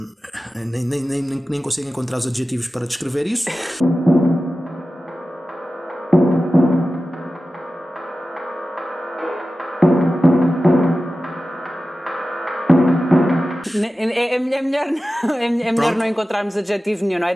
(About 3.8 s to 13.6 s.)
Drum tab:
RD |x-x-x-x-x-x-x-xx|xxx-x-x-x--xx-x-|x-x-x-x-x-x-x-xx|
HH |----------------|----------o-----|----------------|
SD |-o---------o-o--|-------------o-o|-o---------o-o--|